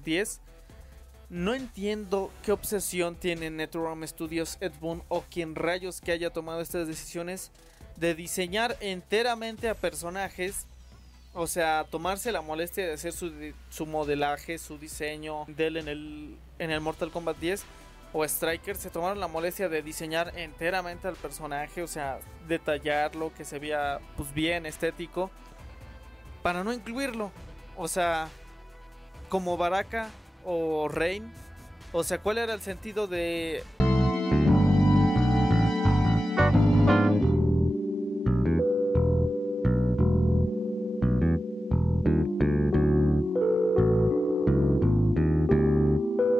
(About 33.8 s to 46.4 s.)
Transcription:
Already playing: picked electric bass C2, tine electric piano F#3 B3 C4 E4, string section A4 E5 F#5 C6
34.32 picked electric bass D2
34.45 picked electric bass G1, tine electric piano F#3 A3 B3 D4, string section A4 F#5 G5 B5
35.16 picked electric bass B1
35.51 picked electric bass A1
35.85 picked electric bass G1
36.05 picked electric bass A1
36.37 picked electric bass G1, horn section B3 D4 F#4
36.53 picked electric bass G#1, tine electric piano F3 A#3 B3 D4, string section G#4 D5 F5
36.73 picked electric bass G#1
36.87 picked electric bass G#2, horn section B3 D4 F4
37.21 picked electric bass E1, tine electric piano G3 A3 D4 F#4 G4
38.26 picked electric bass B1
38.46 picked electric bass E2
38.59 tine electric piano B4
38.95 picked electric bass E1
39.65 picked electric bass B1
39.98 picked electric bass E1, tine electric piano G3 A3 D4 F#4
41.02 picked electric bass B1
41.22 picked electric bass E2
41.71 picked electric bass E1
42.04 picked electric bass D#2, tine electric piano G3 D4 F4
42.25 muted picked electric bass stroke
42.40 picked electric bass D2
42.73 picked electric bass D2, tine electric piano F#3 C#4 E4 F#4
43.36 tine electric piano B4
43.42 tine electric piano A4
43.76 picked electric bass A1, tine electric piano F#4
44.11 tine electric piano D4
44.46 picked electric bass C#2, tine electric piano F#3 C#4 E4
44.81 picked electric bass G#1, tine electric piano A#3 C4 F4
45.16 picked electric bass D#2
45.49 picked electric bass D2, tine electric piano A3 B3 E4 G4
46.19 tine electric piano B4

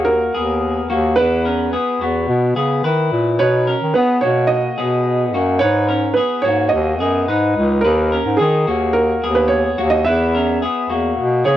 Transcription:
Already playing: bass clarinet D#2, clean electric guitar A#3 F#4
0.05 upright piano A#4
0.34 bass clarinet D#2, clean electric guitar B3 G#4
0.90 bass clarinet D#2, clean electric guitar A#3 F#4
1.16 bass clarinet E2, clean electric guitar E4 B4, upright piano B4
1.45 clean electric guitar C#4 A#4
1.73 clean electric guitar B3 G#4
2.01 bass clarinet E2, clean electric guitar B3 F#4
2.28 bass clarinet B2
2.56 bass clarinet C#3, clean electric guitar B3 G#4
2.84 bass clarinet D#3, clean electric guitar E4 B4
3.12 bass clarinet A#2
3.39 bass clarinet B2, clean electric guitar D#4 B4, upright piano C#5
3.67 clean electric guitar C#4 A#4
3.82 bass clarinet D#3
3.94 clean electric guitar B3 G#4, bass clarinet B3, upright piano B4
4.21 bass clarinet B2, clean electric guitar A#3 F#4, upright piano C#5
4.47 upright piano D#5
4.78 bass clarinet B2, clean electric guitar B3 G#4
5.34 bass clarinet F#2, clean electric guitar A#3 F#4
5.59 bass clarinet G#2, clean electric guitar D#4 B4, upright piano C#5
5.89 clean electric guitar C#4 A#4
6.14 clean electric guitar B3 G#4, upright piano B4
6.42 bass clarinet G#2, clean electric guitar A#3 F#4, upright piano C#5
6.69 upright piano D#5
6.74 bass clarinet D#2
7.00 bass clarinet F#2, clean electric guitar B3 G#4
7.28 bass clarinet G#2, clean electric guitar D#4 B4
7.57 bass clarinet C#2
7.81 bass clarinet D#2, upright piano A#4, clean electric guitar B4
7.85 clean electric guitar D#4
8.12 clean electric guitar C#4 A#4
8.26 bass clarinet G#2
8.37 bass clarinet D#3, clean electric guitar D#4 G#4, upright piano G#4
8.67 bass clarinet D#2, clean electric guitar A#3 F#4
8.93 upright piano A#4
9.24 bass clarinet D#2, clean electric guitar B3 G#4
9.35 upright piano B4
9.48 upright piano C#5
9.78 bass clarinet D#2, clean electric guitar A#3 F#4
9.90 upright piano D#5
10.05 bass clarinet E2, clean electric guitar E4 B4, upright piano E5
10.35 clean electric guitar C#4 A#4
10.62 clean electric guitar B3 G#4
10.90 bass clarinet E2, clean electric guitar A#3 F#4
11.18 bass clarinet B2
11.45 bass clarinet C#3, clean electric guitar B3 G#4, upright piano C#5

